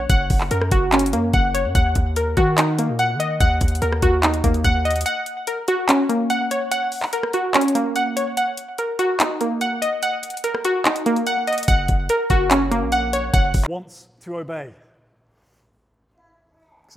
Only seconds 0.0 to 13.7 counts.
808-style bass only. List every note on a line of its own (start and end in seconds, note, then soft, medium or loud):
0.10 0.29 F#1 loud
0.30 0.50 F#1 loud
0.51 0.71 F#2 loud
0.72 1.14 F#1 loud
1.13 1.33 F#2 loud
1.34 1.66 F#1 loud
1.65 1.75 F#2 medium
1.75 1.95 D#2 loud
1.96 2.35 D#2 loud
2.37 2.90 D#3 loud
2.89 3.16 A#2 loud
3.15 3.39 D#3 loud
3.40 3.60 D#2 loud
3.61 3.81 D#2 loud
3.82 4.02 D#2 loud
4.03 4.42 D#2 loud
4.44 4.64 D#2 loud
4.65 5.04 D#2 loud
11.68 11.88 F#1 loud
11.89 12.09 F#1 loud
12.30 12.83 F#1 loud
12.82 13.31 A#1 loud
13.34 13.54 F#1 loud
13.54 13.66 F#1 loud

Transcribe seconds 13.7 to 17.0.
wants to obey. Because